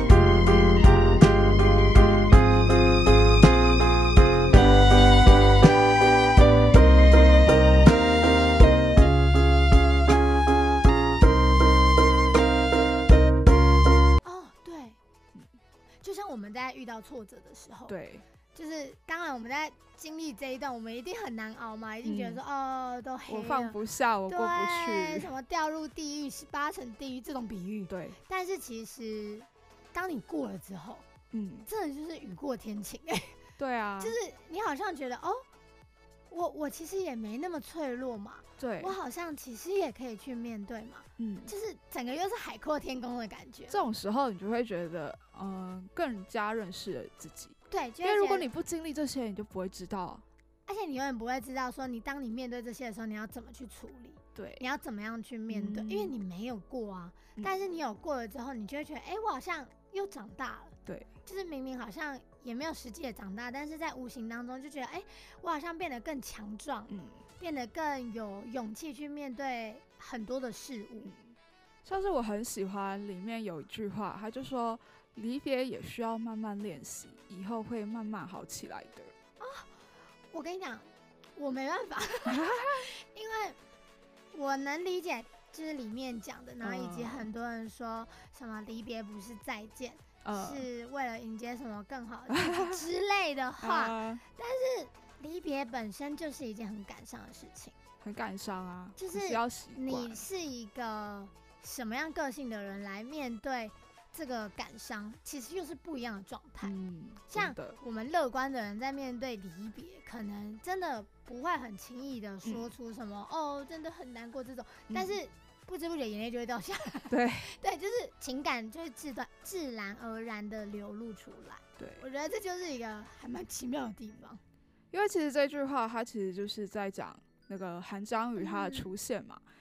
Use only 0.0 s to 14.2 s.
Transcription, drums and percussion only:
0, 0, Header, 1, 2, 480
1, 0, Start_track
1, 0, Tempo, 738007
1, 67, Time_signature, 6, 3, 24, 8
1, 4867, Tempo, 747198
1, 9172, End_track
2, 0, Start_track
2, 0, Title_t, "Drums"
2, 63, Note_on_c, 9, 42, 81
2, 65, Note_on_c, 9, 36, 107
2, 128, Note_off_c, 9, 42, 0
2, 130, Note_off_c, 9, 36, 0
2, 303, Note_on_c, 9, 42, 60
2, 368, Note_off_c, 9, 42, 0
2, 547, Note_on_c, 9, 36, 86
2, 547, Note_on_c, 9, 42, 64
2, 612, Note_off_c, 9, 36, 0
2, 612, Note_off_c, 9, 42, 0
2, 788, Note_on_c, 9, 42, 85
2, 795, Note_on_c, 9, 38, 112
2, 853, Note_off_c, 9, 42, 0
2, 860, Note_off_c, 9, 38, 0
2, 1036, Note_on_c, 9, 42, 49
2, 1101, Note_off_c, 9, 42, 0
2, 1270, Note_on_c, 9, 42, 67
2, 1273, Note_on_c, 9, 36, 88
2, 1335, Note_off_c, 9, 42, 0
2, 1338, Note_off_c, 9, 36, 0
2, 1513, Note_on_c, 9, 36, 110
2, 1513, Note_on_c, 9, 42, 82
2, 1578, Note_off_c, 9, 42, 0
2, 1579, Note_off_c, 9, 36, 0
2, 1756, Note_on_c, 9, 42, 62
2, 1821, Note_off_c, 9, 42, 0
2, 1992, Note_on_c, 9, 42, 73
2, 2057, Note_off_c, 9, 42, 0
2, 2227, Note_on_c, 9, 42, 86
2, 2233, Note_on_c, 9, 38, 110
2, 2292, Note_off_c, 9, 42, 0
2, 2298, Note_off_c, 9, 38, 0
2, 2477, Note_on_c, 9, 42, 50
2, 2542, Note_off_c, 9, 42, 0
2, 2707, Note_on_c, 9, 42, 67
2, 2713, Note_on_c, 9, 36, 90
2, 2772, Note_off_c, 9, 42, 0
2, 2778, Note_off_c, 9, 36, 0
2, 2950, Note_on_c, 9, 42, 83
2, 2951, Note_on_c, 9, 36, 112
2, 3015, Note_off_c, 9, 42, 0
2, 3016, Note_off_c, 9, 36, 0
2, 3190, Note_on_c, 9, 42, 56
2, 3255, Note_off_c, 9, 42, 0
2, 3427, Note_on_c, 9, 36, 95
2, 3431, Note_on_c, 9, 42, 67
2, 3492, Note_off_c, 9, 36, 0
2, 3496, Note_off_c, 9, 42, 0
2, 3662, Note_on_c, 9, 42, 90
2, 3669, Note_on_c, 9, 38, 110
2, 3727, Note_off_c, 9, 42, 0
2, 3734, Note_off_c, 9, 38, 0
2, 3910, Note_on_c, 9, 42, 51
2, 3975, Note_off_c, 9, 42, 0
2, 4142, Note_on_c, 9, 42, 70
2, 4146, Note_on_c, 9, 36, 90
2, 4207, Note_off_c, 9, 42, 0
2, 4211, Note_off_c, 9, 36, 0
2, 4383, Note_on_c, 9, 42, 91
2, 4386, Note_on_c, 9, 36, 116
2, 4448, Note_off_c, 9, 42, 0
2, 4451, Note_off_c, 9, 36, 0
2, 4628, Note_on_c, 9, 42, 58
2, 4693, Note_off_c, 9, 42, 0
2, 4869, Note_on_c, 9, 42, 69
2, 4933, Note_off_c, 9, 42, 0
2, 5109, Note_on_c, 9, 42, 89
2, 5116, Note_on_c, 9, 38, 102
2, 5173, Note_off_c, 9, 42, 0
2, 5180, Note_off_c, 9, 38, 0
2, 5352, Note_on_c, 9, 42, 50
2, 5416, Note_off_c, 9, 42, 0
2, 5585, Note_on_c, 9, 42, 66
2, 5586, Note_on_c, 9, 36, 86
2, 5649, Note_off_c, 9, 42, 0
2, 5650, Note_off_c, 9, 36, 0
2, 5824, Note_on_c, 9, 42, 69
2, 5825, Note_on_c, 9, 36, 89
2, 5889, Note_off_c, 9, 36, 0
2, 5889, Note_off_c, 9, 42, 0
2, 6069, Note_on_c, 9, 42, 50
2, 6133, Note_off_c, 9, 42, 0
2, 6305, Note_on_c, 9, 36, 72
2, 6309, Note_on_c, 9, 42, 55
2, 6370, Note_off_c, 9, 36, 0
2, 6373, Note_off_c, 9, 42, 0
2, 6542, Note_on_c, 9, 42, 76
2, 6549, Note_on_c, 9, 37, 84
2, 6607, Note_off_c, 9, 42, 0
2, 6613, Note_off_c, 9, 37, 0
2, 6790, Note_on_c, 9, 42, 43
2, 6854, Note_off_c, 9, 42, 0
2, 7021, Note_on_c, 9, 42, 56
2, 7028, Note_on_c, 9, 36, 75
2, 7086, Note_off_c, 9, 42, 0
2, 7092, Note_off_c, 9, 36, 0
2, 7261, Note_on_c, 9, 42, 70
2, 7268, Note_on_c, 9, 36, 97
2, 7326, Note_off_c, 9, 42, 0
2, 7333, Note_off_c, 9, 36, 0
2, 7508, Note_on_c, 9, 42, 49
2, 7573, Note_off_c, 9, 42, 0
2, 7751, Note_on_c, 9, 42, 58
2, 7815, Note_off_c, 9, 42, 0
2, 7988, Note_on_c, 9, 42, 76
2, 7995, Note_on_c, 9, 37, 88
2, 8053, Note_off_c, 9, 42, 0
2, 8059, Note_off_c, 9, 37, 0
2, 8238, Note_on_c, 9, 42, 43
2, 8302, Note_off_c, 9, 42, 0
2, 8468, Note_on_c, 9, 42, 59
2, 8472, Note_on_c, 9, 36, 82
2, 8532, Note_off_c, 9, 42, 0
2, 8536, Note_off_c, 9, 36, 0
2, 8710, Note_on_c, 9, 42, 75
2, 8711, Note_on_c, 9, 36, 101
2, 8774, Note_off_c, 9, 42, 0
2, 8776, Note_off_c, 9, 36, 0
2, 8950, Note_on_c, 9, 42, 52
2, 9015, Note_off_c, 9, 42, 0
2, 9172, End_track
0, 0, End_of_file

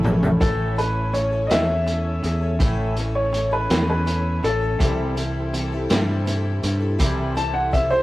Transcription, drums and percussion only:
0, 0, Header, 1, 2, 480
1, 0, Start_track
1, 0, Tempo, 732601
1, 267, Time_signature, 6, 3, 24, 8
1, 5257, End_track
2, 0, Start_track
2, 0, Title_t, "Drums"
2, 29, Note_on_c, 9, 45, 103
2, 39, Note_on_c, 9, 82, 31
2, 95, Note_off_c, 9, 45, 0
2, 104, Note_off_c, 9, 82, 0
2, 150, Note_on_c, 9, 43, 87
2, 153, Note_on_c, 9, 82, 30
2, 215, Note_off_c, 9, 43, 0
2, 219, Note_off_c, 9, 82, 0
2, 270, Note_on_c, 9, 36, 109
2, 270, Note_on_c, 9, 42, 83
2, 335, Note_off_c, 9, 36, 0
2, 336, Note_off_c, 9, 42, 0
2, 514, Note_on_c, 9, 42, 60
2, 580, Note_off_c, 9, 42, 0
2, 749, Note_on_c, 9, 42, 58
2, 815, Note_off_c, 9, 42, 0
2, 987, Note_on_c, 9, 42, 87
2, 992, Note_on_c, 9, 38, 105
2, 1052, Note_off_c, 9, 42, 0
2, 1057, Note_off_c, 9, 38, 0
2, 1228, Note_on_c, 9, 42, 68
2, 1294, Note_off_c, 9, 42, 0
2, 1466, Note_on_c, 9, 42, 64
2, 1531, Note_off_c, 9, 42, 0
2, 1703, Note_on_c, 9, 42, 87
2, 1705, Note_on_c, 9, 36, 105
2, 1769, Note_off_c, 9, 42, 0
2, 1771, Note_off_c, 9, 36, 0
2, 1944, Note_on_c, 9, 42, 65
2, 2009, Note_off_c, 9, 42, 0
2, 2188, Note_on_c, 9, 42, 67
2, 2254, Note_off_c, 9, 42, 0
2, 2426, Note_on_c, 9, 42, 93
2, 2431, Note_on_c, 9, 38, 108
2, 2492, Note_off_c, 9, 42, 0
2, 2497, Note_off_c, 9, 38, 0
2, 2668, Note_on_c, 9, 42, 69
2, 2733, Note_off_c, 9, 42, 0
2, 2911, Note_on_c, 9, 42, 71
2, 2977, Note_off_c, 9, 42, 0
2, 3147, Note_on_c, 9, 36, 106
2, 3148, Note_on_c, 9, 42, 95
2, 3212, Note_off_c, 9, 36, 0
2, 3213, Note_off_c, 9, 42, 0
2, 3389, Note_on_c, 9, 42, 67
2, 3454, Note_off_c, 9, 42, 0
2, 3630, Note_on_c, 9, 42, 67
2, 3696, Note_off_c, 9, 42, 0
2, 3866, Note_on_c, 9, 42, 95
2, 3871, Note_on_c, 9, 38, 107
2, 3932, Note_off_c, 9, 42, 0
2, 3937, Note_off_c, 9, 38, 0
2, 4110, Note_on_c, 9, 42, 69
2, 4175, Note_off_c, 9, 42, 0
2, 4347, Note_on_c, 9, 42, 67
2, 4412, Note_off_c, 9, 42, 0
2, 4584, Note_on_c, 9, 42, 89
2, 4586, Note_on_c, 9, 36, 101
2, 4649, Note_off_c, 9, 42, 0
2, 4651, Note_off_c, 9, 36, 0
2, 4829, Note_on_c, 9, 42, 61
2, 4894, Note_off_c, 9, 42, 0
2, 5068, Note_on_c, 9, 36, 74
2, 5072, Note_on_c, 9, 42, 59
2, 5133, Note_off_c, 9, 36, 0
2, 5137, Note_off_c, 9, 42, 0
2, 5257, End_track
0, 0, End_of_file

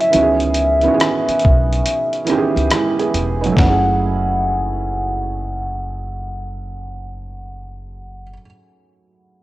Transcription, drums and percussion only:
0, 0, Header, 1, 2, 480
1, 0, Start_track
1, 0, Tempo, 857143
1, 77, Time_signature, 4, 2, 24, 8
1, 5280, End_track
2, 0, Start_track
2, 0, Title_t, "Drums"
2, 3, Note_on_c, 9, 42, 49
2, 59, Note_off_c, 9, 42, 0
2, 72, Note_on_c, 9, 42, 72
2, 128, Note_off_c, 9, 42, 0
2, 224, Note_on_c, 9, 42, 49
2, 280, Note_off_c, 9, 42, 0
2, 304, Note_on_c, 9, 42, 63
2, 360, Note_off_c, 9, 42, 0
2, 456, Note_on_c, 9, 42, 38
2, 512, Note_off_c, 9, 42, 0
2, 561, Note_on_c, 9, 42, 73
2, 566, Note_on_c, 9, 37, 108
2, 617, Note_off_c, 9, 42, 0
2, 622, Note_off_c, 9, 37, 0
2, 720, Note_on_c, 9, 42, 44
2, 776, Note_off_c, 9, 42, 0
2, 781, Note_on_c, 9, 42, 55
2, 811, Note_on_c, 9, 36, 81
2, 837, Note_off_c, 9, 42, 0
2, 867, Note_off_c, 9, 36, 0
2, 967, Note_on_c, 9, 42, 45
2, 1023, Note_off_c, 9, 42, 0
2, 1040, Note_on_c, 9, 42, 80
2, 1096, Note_off_c, 9, 42, 0
2, 1192, Note_on_c, 9, 42, 39
2, 1248, Note_off_c, 9, 42, 0
2, 1270, Note_on_c, 9, 42, 50
2, 1287, Note_on_c, 9, 37, 31
2, 1326, Note_off_c, 9, 42, 0
2, 1343, Note_off_c, 9, 37, 0
2, 1440, Note_on_c, 9, 42, 36
2, 1496, Note_off_c, 9, 42, 0
2, 1515, Note_on_c, 9, 42, 69
2, 1520, Note_on_c, 9, 37, 98
2, 1571, Note_off_c, 9, 42, 0
2, 1576, Note_off_c, 9, 37, 0
2, 1677, Note_on_c, 9, 42, 40
2, 1733, Note_off_c, 9, 42, 0
2, 1760, Note_on_c, 9, 42, 58
2, 1816, Note_off_c, 9, 42, 0
2, 1926, Note_on_c, 9, 42, 47
2, 1982, Note_off_c, 9, 42, 0
2, 1997, Note_on_c, 9, 36, 88
2, 2007, Note_on_c, 9, 38, 88
2, 2053, Note_off_c, 9, 36, 0
2, 2063, Note_off_c, 9, 38, 0
2, 5280, End_track
0, 0, End_of_file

